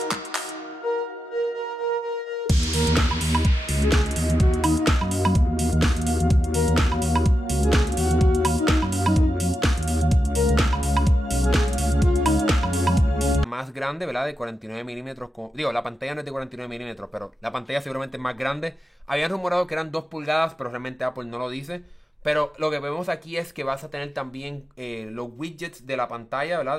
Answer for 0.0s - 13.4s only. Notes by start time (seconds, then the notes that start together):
Already playing: A#3 D#4 F#4 D#5 F5
0.01 closed hi-hat
0.11 kick, clap, closed hi-hat
0.25 closed hi-hat
0.35 clap, open hi-hat
0.49 closed hi-hat
0.83 A#4
1.30 A#4
1.54 A#4
1.78 A#4
2.02 A#4
2.26 A#4
2.50 D#2 A#3 F#4 D#5 F5, kick, closed hi-hat, crash, downlifter
2.63 closed hi-hat
2.73 A#4, open hi-hat
2.87 D#2, closed hi-hat
2.97 kick, snare, closed hi-hat
3.11 high woodblock
3.21 D#2, open hi-hat
3.35 high woodblock
3.45 kick, closed hi-hat
3.69 C#2, open hi-hat
3.82 G#4, closed hi-hat
3.87 F5
3.92 G#4, kick, snare, closed hi-hat
4.06 closed hi-hat
4.11 closed hi-hat
4.16 D#2, open hi-hat
4.30 closed hi-hat
4.40 D#2 F#4, kick, closed hi-hat
4.54 closed hi-hat
4.64 D#4, open hi-hat, high woodblock
4.77 D#4, closed hi-hat
4.87 kick, snare, closed hi-hat
5.01 F#2, high woodblock
5.11 open hi-hat
5.25 high woodblock
5.35 D#2, kick, closed hi-hat
5.59 open hi-hat
5.73 D#2, closed hi-hat
5.82 kick, snare, open hi-hat
5.96 D#2, closed hi-hat
6.02 closed hi-hat
6.07 open hi-hat
6.20 D#2, closed hi-hat
6.30 D#2 C#5, kick, closed hi-hat
6.44 closed hi-hat
6.54 A#4, open hi-hat
6.68 D#2, closed hi-hat
6.78 kick, snare, closed hi-hat
6.92 high woodblock
7.02 D#2, open hi-hat
7.15 high woodblock
7.26 kick, closed hi-hat
7.49 C#2, open hi-hat
7.63 G#4, closed hi-hat
7.73 G#4, kick, snare, closed hi-hat
7.87 closed hi-hat
7.92 closed hi-hat
7.97 D#2 F#4, open hi-hat
8.11 closed hi-hat
8.21 D#2, kick, closed hi-hat
8.35 closed hi-hat
8.45 open hi-hat, high woodblock
8.58 D#4, closed hi-hat
8.68 kick, snare, closed hi-hat
8.82 F#2, high woodblock
8.92 open hi-hat
9.06 D#4, high woodblock
9.16 F2 D#4, kick, closed hi-hat
9.40 open hi-hat
9.54 closed hi-hat
9.63 kick, snare, open hi-hat
9.77 D#2, closed hi-hat
9.83 closed hi-hat
9.88 open hi-hat
10.01 closed hi-hat
10.11 C#2 G#3 C#4 F5, kick, closed hi-hat
10.25 closed hi-hat
10.35 A#4, open hi-hat
10.49 C#2, closed hi-hat
10.59 kick, snare, closed hi-hat
10.71 G#4, high woodblock
10.83 C#2, open hi-hat
10.97 high woodblock
11.07 kick, closed hi-hat
11.30 B1, open hi-hat
11.44 G#4, closed hi-hat
11.54 G#4, kick, snare, closed hi-hat
11.68 closed hi-hat
11.73 closed hi-hat
11.78 C#2, open hi-hat
11.92 closed hi-hat
12.02 C#2 F4, kick, closed hi-hat
12.16 closed hi-hat
12.26 D#4, open hi-hat, high woodblock
12.39 D#4, closed hi-hat
12.49 kick, snare, closed hi-hat
12.63 F2, high woodblock
12.73 open hi-hat
12.87 high woodblock
12.97 C#2, kick, closed hi-hat
13.21 open hi-hat
13.35 C#2, closed hi-hat